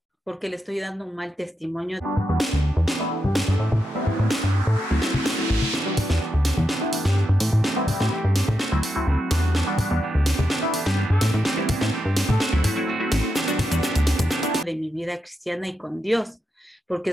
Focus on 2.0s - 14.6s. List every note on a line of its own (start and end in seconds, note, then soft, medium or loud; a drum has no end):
2.00 2.64 B3 medium
2.00 2.64 D4 medium
2.00 2.63 G4 medium
2.00 riser medium
2.05 2.15 G3 medium
2.05 2.15 B3 medium
2.05 2.15 D4 medium
2.05 2.15 F#4 loud
2.16 2.26 G3 medium
2.16 2.26 B3 medium
2.16 2.26 D4 medium
2.16 2.26 F#4 medium
2.16 low conga medium
2.16 shaker medium
2.28 2.38 E2 medium
2.28 2.38 G3 medium
2.28 2.38 B3 medium
2.28 2.39 D4 medium
2.28 2.39 F#4 loud
2.28 shaker soft
2.40 snare loud
2.53 2.71 D2 medium
2.63 2.88 D4 soft
2.63 2.87 G4 medium
2.76 2.85 E2 medium
2.87 3.33 E3 medium
2.87 3.35 B3 medium
2.87 3.36 D4 medium
2.87 3.36 G4 medium
2.87 snare medium
3.00 3.16 A3 medium
3.00 3.16 B3 medium
3.00 3.16 D4 medium
3.00 3.16 E4 loud
3.24 3.43 G2 medium
3.24 3.39 G4 medium
3.24 high conga medium
3.24 shaker soft
3.35 3.59 E3 medium
3.35 3.59 B3 medium
3.35 3.59 D4 medium
3.35 3.57 G4 medium
3.35 snare loud
3.48 3.57 G2 medium
3.48 3.64 A4 medium
3.58 3.69 A2 medium
3.58 4.55 A3 medium
3.58 4.54 C4 medium
3.58 4.52 G4 medium
3.62 4.56 E3 medium
3.72 3.81 A2 medium
3.72 high conga medium
3.72 shaker soft
3.83 shaker soft
3.95 4.05 G3 medium
3.95 4.05 B3 medium
3.95 4.05 C4 medium
3.95 4.05 E4 loud
4.06 4.17 G3 medium
4.06 4.17 B3 medium
4.06 4.17 C4 medium
4.06 4.17 E4 medium
4.06 low conga medium
4.06 shaker medium
4.19 4.28 A2 loud
4.19 4.29 G3 medium
4.19 4.29 B3 medium
4.19 4.29 C4 medium
4.19 4.29 E4 medium
4.31 snare loud
4.43 4.62 G2 medium
4.54 4.76 A3 soft
4.54 4.78 C4 medium
4.54 4.78 G4 medium
4.67 4.76 A2 medium
4.67 4.83 A4 medium
4.77 5.24 A3 medium
4.77 5.25 C4 medium
4.77 5.27 F#4 medium
4.90 5.00 D2 medium
4.90 5.00 F#3 medium
4.90 5.00 A3 medium
4.90 5.00 C4 medium
4.90 5.00 E4 loud
5.02 5.12 F#3 medium
5.02 5.12 A3 medium
5.02 5.13 C4 medium
5.02 5.13 E4 medium
5.02 snare medium
5.14 5.30 F#3 medium
5.14 5.30 A3 medium
5.14 5.30 C4 medium
5.14 5.31 E4 medium
5.14 high conga medium
5.14 shaker soft
5.25 5.73 A3 medium
5.25 5.74 C4 medium
5.25 5.74 F#4 medium
5.25 snare loud
5.25 shaker soft
5.38 5.48 F#3 medium
5.38 5.48 A3 medium
5.38 5.48 C4 medium
5.38 5.48 E4 medium
5.49 5.59 A1 medium
5.49 5.66 F#3 medium
5.49 5.66 A3 medium
5.49 5.66 C4 medium
5.49 5.66 E4 medium
5.62 high conga medium
5.62 shaker soft
5.73 5.95 E3 medium
5.73 5.96 B3 medium
5.73 5.97 D4 medium
5.73 5.98 G4 medium
5.73 snare soft
5.85 5.95 G3 loud
5.85 5.95 B3 medium
5.85 5.96 D4 medium
5.85 5.96 F#4 loud
5.96 6.09 E3 medium
5.96 6.06 G3 medium
5.96 6.07 B3 medium
5.96 6.10 B3 medium
5.96 6.07 D4 medium
5.96 6.09 D4 medium
5.96 6.07 F#4 medium
5.96 6.08 G4 medium
5.96 open hi-hat loud
5.96 high conga medium
5.96 low conga medium
5.96 shaker medium
6.09 6.19 E2 medium
6.09 6.19 G3 medium
6.09 6.19 B3 medium
6.09 6.20 B3 soft
6.09 6.19 D4 medium
6.09 6.21 D4 medium
6.09 6.20 F#4 loud
6.09 6.21 G4 medium
6.09 snare soft
6.20 6.33 E3 medium
6.20 6.34 B3 medium
6.20 6.33 D4 medium
6.20 6.31 G4 medium
6.33 6.52 D2 medium
6.33 6.58 B3 soft
6.33 6.57 D4 medium
6.33 6.55 G4 medium
6.45 snare soft
6.45 open hi-hat loud
6.56 6.66 E2 medium
6.56 6.68 B3 soft
6.56 6.68 D4 medium
6.56 6.68 G4 medium
6.56 high conga medium
6.56 shaker soft
6.68 6.81 E3 medium
6.68 6.81 B3 medium
6.68 6.81 D4 medium
6.68 6.79 G4 medium
6.68 snare soft
6.80 6.97 A3 medium
6.80 6.97 B3 medium
6.80 6.92 B3 medium
6.80 6.97 D4 medium
6.80 6.93 D4 medium
6.80 6.97 E4 loud
6.80 6.92 G4 medium
6.92 7.05 E3 medium
6.92 7.05 B3 medium
6.92 7.05 D4 medium
6.92 7.03 G4 medium
6.92 open hi-hat loud
7.04 7.24 G2 medium
7.04 7.16 B3 soft
7.04 7.16 D4 medium
7.04 7.16 G4 medium
7.04 7.20 G4 medium
7.04 snare soft
7.16 7.29 E3 medium
7.16 7.29 B3 medium
7.16 7.28 D4 medium
7.16 7.27 G4 medium
7.28 7.38 G2 medium
7.28 7.40 B3 soft
7.28 7.41 D4 soft
7.28 7.40 G4 medium
7.39 7.50 A2 medium
7.39 7.62 E3 medium
7.39 7.63 A3 medium
7.39 7.64 C4 medium
7.39 7.64 G4 medium
7.39 open hi-hat loud
7.53 7.62 A2 medium
7.64 7.86 E3 medium
7.64 7.87 A3 medium
7.64 7.88 C4 loud
7.64 7.89 G4 medium
7.64 snare soft
7.76 7.86 G3 medium
7.76 7.86 B3 medium
7.76 7.86 C4 medium
7.76 7.86 E4 loud
7.87 8.00 E3 medium
7.87 7.98 G3 medium
7.87 8.00 A3 medium
7.87 7.98 B3 medium
7.87 7.98 C4 medium
7.87 8.00 C4 medium
7.87 7.99 E4 loud
7.87 7.98 G4 medium
7.87 open hi-hat loud
7.87 high conga loud
7.87 low conga medium
7.87 shaker medium
7.99 8.09 A2 medium
7.99 8.10 G3 medium
7.99 8.11 A3 medium
7.99 8.10 B3 medium
7.99 8.10 C4 medium
7.99 8.11 C4 medium
7.99 8.10 E4 medium
7.99 8.11 G4 medium
7.99 8.48 G4 medium
7.99 snare soft
8.11 8.24 E3 medium
8.11 8.24 A3 medium
8.11 8.24 C4 medium
8.11 8.22 G4 medium
8.23 8.43 G2 medium
8.23 8.49 A3 medium
8.23 8.48 C4 medium
8.23 8.46 G4 medium
8.36 snare medium
8.36 open hi-hat loud
8.47 8.57 A2 medium
8.47 8.57 A3 soft
8.47 8.58 C4 medium
8.47 8.59 G4 medium
8.47 high conga medium
8.47 shaker medium
8.59 8.71 A3 medium
8.59 8.72 C4 medium
8.59 8.70 F#4 loud
8.59 snare medium
8.59 shaker soft
8.71 8.81 D2 medium
8.71 8.81 F#3 medium
8.71 8.81 A3 medium
8.71 8.81 C4 medium
8.71 8.83 C4 soft
8.71 8.82 E4 loud
8.71 8.83 F#4 medium
8.82 8.95 A3 medium
8.82 8.96 C4 medium
8.82 8.94 F#4 medium
8.82 open hi-hat loud
8.95 9.05 D2 soft
8.95 9.28 F#3 medium
8.95 9.28 A3 medium
8.95 9.28 C4 medium
8.95 9.06 C4 medium
8.95 9.28 E4 medium
8.95 9.07 F#4 medium
9.06 9.17 D2 medium
9.06 9.19 A3 medium
9.06 9.20 C4 medium
9.06 9.17 F#4 medium
9.06 shaker soft
9.18 9.30 C4 soft
9.18 9.30 F#4 medium
9.30 9.63 E2 medium
9.30 9.64 G3 medium
9.30 9.54 A3 medium
9.30 9.64 B3 medium
9.30 9.55 C4 medium
9.30 9.64 D4 medium
9.30 9.64 F#4 medium
9.30 9.56 F#4 medium
9.30 snare medium
9.30 open hi-hat loud
9.54 9.76 E3 medium
9.54 9.78 B3 medium
9.54 9.78 D4 loud
9.54 9.79 G4 medium
9.54 snare medium
9.67 9.76 G3 loud
9.67 9.77 B3 medium
9.67 9.77 D4 medium
9.67 9.77 F#4 loud
9.78 9.90 E3 medium
9.78 9.88 G3 medium
9.78 9.88 B3 medium
9.78 9.91 B3 medium
9.78 9.88 D4 medium
9.78 9.90 D4 medium
9.78 9.88 F#4 medium
9.78 9.89 G4 medium
9.78 open hi-hat loud
9.78 high conga medium
9.78 low conga medium
9.78 shaker medium
9.90 10.00 E2 loud
9.90 10.00 G3 loud
9.90 10.00 B3 medium
9.90 10.01 B3 medium
9.90 10.01 D4 medium
9.90 10.02 D4 medium
9.90 10.01 F#4 loud
9.90 10.02 G4 medium
9.90 shaker medium
10.02 10.14 E3 medium
10.02 10.15 B3 loud
10.02 10.14 D4 medium
10.02 10.13 G4 loud
10.02 shaker soft
10.14 10.33 D2 medium
10.14 10.39 B3 medium
10.14 10.38 D4 medium
10.14 10.37 G4 medium
10.26 snare medium
10.26 open hi-hat loud
10.38 10.47 E2 medium
10.38 10.49 B3 medium
10.38 10.50 D4 medium
10.38 10.49 G4 medium
10.38 high conga medium
10.38 shaker soft
10.49 10.62 E3 medium
10.49 10.62 B3 medium
10.49 10.62 D4 medium
10.49 10.60 G4 loud
10.49 snare medium
10.62 10.78 A3 medium
10.62 10.78 B3 medium
10.62 10.73 B3 medium
10.62 10.78 D4 medium
10.62 10.74 D4 medium
10.62 10.78 E4 loud
10.62 10.73 G4 medium
10.73 10.86 E3 medium
10.73 10.86 B3 medium
10.73 10.86 D4 medium
10.73 10.84 G4 medium
10.73 open hi-hat loud
10.85 11.05 G2 medium
10.85 10.96 B3 medium
10.85 10.97 D4 medium
10.85 10.97 G4 medium
10.85 11.01 G4 medium
10.85 snare medium
10.97 11.10 E3 medium
10.97 11.10 B3 loud
10.97 11.10 D4 medium
10.97 11.08 G4 loud
11.09 11.19 G2 medium
11.09 11.22 D4 soft
11.09 11.21 G4 medium
11.09 11.26 A4 medium
11.21 11.31 A2 medium
11.21 11.43 E3 medium
11.21 11.44 A3 medium
11.21 11.45 C4 medium
11.21 11.45 G4 medium
11.21 snare medium
11.21 open hi-hat loud
11.34 11.43 A2 medium
11.44 11.67 E3 medium
11.44 11.68 A3 medium
11.44 11.69 C4 medium
11.44 11.70 G4 loud
11.44 snare medium
11.57 11.67 G3 medium
11.57 11.67 B3 medium
11.57 11.67 C4 medium
11.57 11.67 E4 loud
11.68 11.81 E3 medium
11.68 11.79 G3 medium
11.68 11.81 A3 medium
11.68 11.79 B3 medium
11.68 11.79 C4 medium
11.68 11.81 C4 medium
11.68 11.79 E4 loud
11.68 11.79 G4 medium
11.68 open hi-hat loud
11.68 high conga medium
11.68 low conga medium
11.68 shaker medium
11.81 11.90 A2 loud
11.81 11.91 G3 medium
11.81 11.92 A3 medium
11.81 11.91 B3 medium
11.81 11.91 C4 medium
11.81 11.92 C4 medium
11.81 11.91 E4 medium
11.81 11.92 G4 medium
11.81 snare medium
11.92 12.05 E3 medium
11.92 12.05 A3 medium
11.92 12.05 C4 loud
11.92 12.03 G4 loud
12.04 12.24 G2 medium
12.04 12.30 A3 soft
12.04 12.28 C4 medium
12.04 12.27 G4 medium
12.17 snare medium
12.17 open hi-hat loud
12.28 12.38 A2 medium
12.28 12.38 A3 medium
12.28 12.40 C4 medium
12.28 12.40 G4 medium
12.28 12.45 A4 medium
12.28 high conga medium
12.28 shaker soft
12.40 12.52 A3 medium
12.40 12.53 C4 medium
12.40 12.51 F#4 loud
12.40 snare medium
12.52 12.62 D2 medium
12.52 12.61 F#3 medium
12.52 12.62 A3 medium
12.52 12.62 C4 medium
12.52 12.64 C4 medium
12.52 12.62 E4 loud
12.52 12.64 F#4 medium
12.63 12.74 F#3 medium
12.63 12.76 A3 medium
12.63 12.74 A3 medium
12.63 12.75 C4 medium
12.63 12.77 C4 medium
12.63 12.75 E4 medium
12.63 12.74 F#4 medium
12.63 open hi-hat loud
12.63 low conga medium
12.63 shaker medium
12.76 12.92 F#3 medium
12.76 12.92 A3 medium
12.76 12.92 C4 medium
12.76 12.87 C4 medium
12.76 12.92 E4 medium
12.76 12.87 F#4 medium
12.76 shaker soft
12.87 13.00 A3 medium
12.87 13.00 C4 medium
12.87 12.98 F#4 loud
12.87 shaker soft
12.99 13.10 F#3 medium
12.99 13.10 A3 medium
12.99 13.10 C4 medium
12.99 13.11 C4 soft
12.99 13.10 E4 medium
12.99 13.11 F#4 medium
13.11 13.21 A1 medium
13.11 13.28 F#3 medium
13.11 13.35 A3 medium
13.11 13.28 A3 medium
13.11 13.28 C4 medium
13.11 13.36 C4 medium
13.11 13.28 E4 medium
13.11 13.36 F#4 medium
13.11 snare medium
13.11 open hi-hat loud
13.24 shaker soft
13.34 13.57 E3 medium
13.34 13.58 B3 medium
13.34 13.59 D4 medium
13.34 13.60 G4 loud
13.34 snare medium
13.34 riser medium
13.34 cabasa medium
13.34 shaker soft
13.47 13.57 G3 loud
13.47 13.57 B3 medium
13.47 13.58 D4 medium
13.47 13.58 F#4 loud
13.47 closed hi-hat soft
13.47 cabasa soft
13.58 13.71 E3 medium
13.58 13.68 G3 medium
13.58 13.68 B3 medium
13.58 13.72 B3 medium
13.58 13.69 D4 medium
13.58 13.71 D4 medium
13.58 13.69 F#4 loud
13.58 13.69 G4 medium
13.58 snare medium
13.58 open hi-hat loud
13.58 high conga medium
13.58 low conga medium
13.58 shaker medium
13.71 13.81 E2 loud
13.71 13.81 G3 loud
13.71 13.81 B3 medium
13.71 13.82 B3 medium
13.71 13.81 D4 medium
13.71 13.83 D4 medium
13.71 13.81 F#4 loud
13.71 13.83 G4 medium
13.71 closed hi-hat medium
13.71 cabasa medium
13.71 shaker medium
13.82 13.95 E3 medium
13.82 13.96 B3 loud
13.82 13.95 D4 loud
13.82 13.93 G4 loud
13.82 snare medium
13.82 cabasa medium
13.94 14.14 D2 medium
13.94 14.20 B3 soft
13.94 14.19 D4 medium
13.94 14.17 G4 medium
13.94 closed hi-hat soft
13.94 cabasa soft
14.06 snare medium
14.06 open hi-hat loud
14.06 shaker medium
14.18 14.28 E2 medium
14.18 14.30 B3 medium
14.18 14.30 D4 medium
14.18 14.30 G4 medium
14.18 closed hi-hat medium
14.18 high conga medium
14.18 cabasa medium
14.18 shaker soft
14.30 14.43 E3 medium
14.30 14.43 B3 medium
14.30 14.42 D4 medium
14.30 14.41 G4 medium
14.30 snare medium
14.30 cabasa medium
14.30 shaker soft
14.42 14.59 A3 medium
14.42 14.59 B3 medium
14.42 14.53 B3 soft
14.42 14.59 D4 medium
14.42 14.54 D4 medium
14.42 14.59 E4 loud
14.42 14.54 G4 medium
14.42 closed hi-hat soft
14.42 cabasa soft
14.53 14.63 E3 medium
14.53 14.63 B3 medium
14.53 14.63 D4 medium
14.53 14.63 G4 medium
14.53 snare medium
14.53 open hi-hat loud
14.53 shaker medium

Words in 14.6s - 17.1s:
de mi vida cristiana y con Dios. Porque